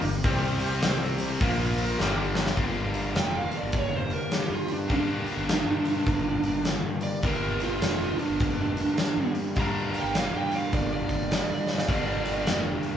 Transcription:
0.01 G1 G2 D3 A#3 D4 G4 A#4, open hi-hat
0.23 C2 C3 G3 C4 G4 C5, kick, open hi-hat
0.57 G3 C4 G4 C5, open hi-hat
0.80 G3 C4 G4 C5, snare, open hi-hat
1.17 G3 C4 G4 C5, open hi-hat
1.40 A#1 A#2 F3 A#3 F4 A#4, kick, open hi-hat
1.75 F3 A#3 F4 A#4, open hi-hat
1.98 G1 G2 D3 G3 A#3 D4 G4 A#4, snare
2.32 A#3 D4 G4 A#4, snare
2.46 snare
2.55 G1 G2 D3 G3 A#3 D4, kick, open hi-hat
2.94 open hi-hat
3.16 F1 G5, snare, open hi-hat
3.36 F5
3.52 open hi-hat
3.57 D5
3.63 G1
3.72 kick, open hi-hat
3.79 C#5
3.92 F1 C5
4.10 A#4, open hi-hat
4.31 G4, snare, open hi-hat
4.50 G2 F4
4.68 D4, open hi-hat
4.89 G2 D3 G3 A#3 D4, kick, open hi-hat
4.93 D4
5.27 open hi-hat
5.37 G1
5.49 snare, open hi-hat
5.65 G2
5.85 open hi-hat
6.06 G1, kick, open hi-hat
6.42 G1, open hi-hat
6.65 snare, open hi-hat
6.83 G2
7.01 D5, open hi-hat
7.23 G1 G2 D3 G3 A#3 D4 A#4, kick, open hi-hat
7.60 F4, open hi-hat
7.82 F1, snare, open hi-hat
8.19 D4, open hi-hat
8.30 G1
8.40 kick, open hi-hat
8.59 F1
8.77 open hi-hat
8.98 snare, open hi-hat
9.17 G2
9.35 open hi-hat
9.56 G2 D3 G3 A#3 D4 A#5, kick, open hi-hat
9.94 open hi-hat
10.00 G1 G5
10.15 F5, snare, open hi-hat
10.34 G2 G5
10.51 open hi-hat
10.56 F5
10.73 G1 D5, kick, open hi-hat
10.93 D5
11.09 G1, kick, open hi-hat
11.31 snare, open hi-hat
11.50 G2
11.67 snare
11.78 snare
11.87 G1 G2 D3 G3 A#3 D4, kick, open hi-hat
12.26 open hi-hat
12.47 F1, snare, open hi-hat
12.83 open hi-hat

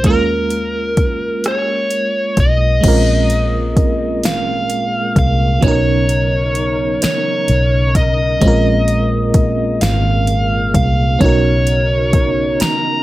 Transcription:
0.03 D#2 G#3 A#3 C#4 A#4, kick, closed hi-hat
0.09 F4 A#4
0.50 closed hi-hat
0.97 kick, closed hi-hat
1.44 C#5, cross-stick, closed hi-hat
1.91 closed hi-hat
2.37 B1 D#5, kick, closed hi-hat
2.81 A#1 A#2 G#3 A#3 C4 C#4, kick, closed hi-hat, crash
2.86 F4 A#4
3.30 closed hi-hat
3.77 kick, closed hi-hat
4.24 G#1 F5, snare, closed hi-hat
4.70 closed hi-hat
5.16 C2 F5, kick, closed hi-hat
5.61 B1 C#3 F#3 B3 C#4 D#4 A#4 C#5, kick, closed hi-hat
5.66 D#4 A#4
6.09 closed hi-hat
6.55 closed hi-hat
7.02 C#5, muted fingered electric bass stroke, snare, closed hi-hat
7.48 B1, closed hi-hat
7.95 D#5, kick, closed hi-hat
8.41 A#1 A#2 G#3 A#3 C4 C#4, kick, closed hi-hat
8.46 F4 A#4
8.88 closed hi-hat
9.34 kick, closed hi-hat
9.81 G#1 F5, snare, closed hi-hat
10.27 closed hi-hat
10.74 C2 F5, kick, closed hi-hat
11.19 B1 C#3 B3 C#4 D#4 A#4 C#5, kick, closed hi-hat
11.24 F#4 A#4
11.67 closed hi-hat
12.13 kick, closed hi-hat
12.60 A#5, muted fingered electric bass stroke, snare, closed hi-hat

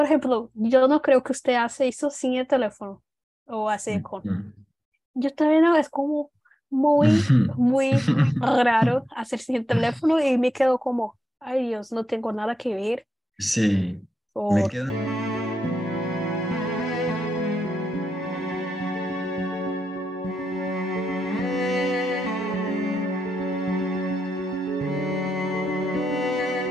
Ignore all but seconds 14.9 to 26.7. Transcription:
Already playing: A2 G#3 E4 C#5 A5
14.92 A4
15.06 A3 C#4
15.35 F#4
15.63 E3 F#3 B3 B4 G#5
15.93 E4
16.07 B3
16.21 E4
16.50 E3 A3 B3
16.65 G#4
16.78 B3
16.94 E4
17.08 E3 A3 B3
17.22 G#4
17.32 A3
17.37 G#3 B3
17.65 F#3 F#4
17.94 F#3 C#4 F#4 C#5 A5
18.23 F#4
18.37 C#4
18.52 F#4
18.80 F#3 C#4
18.95 A4
19.10 C#4
19.24 F#4
19.38 F#3 C#4
19.52 A4
19.66 C#4
19.96 F#4
20.24 F#3 C#4 A5
20.39 C#4
20.52 F#4
20.67 C#4
20.96 A4
21.09 C#4
21.24 F#4
21.39 F#3 B3
21.52 C#4
21.67 F#4
21.82 C#4
22.10 F#4
22.24 A3 C#4
22.39 G#4
22.53 F#3 G#3
22.67 C#4
22.81 F#4
22.96 C#4
23.10 F#3
23.25 A4
23.39 C#4
23.53 F#4
23.68 F#3
23.81 C#4
23.95 F#4
24.10 C#4
24.39 F#4
24.52 C#4
24.67 G#4
24.81 D3 F#3 D4
24.97 D4
25.10 F#4
25.25 D4
25.54 A4
25.67 D4
25.82 F#4
25.95 B3 D4
26.10 C#4
26.24 F#4
26.38 D4
26.66 F#4

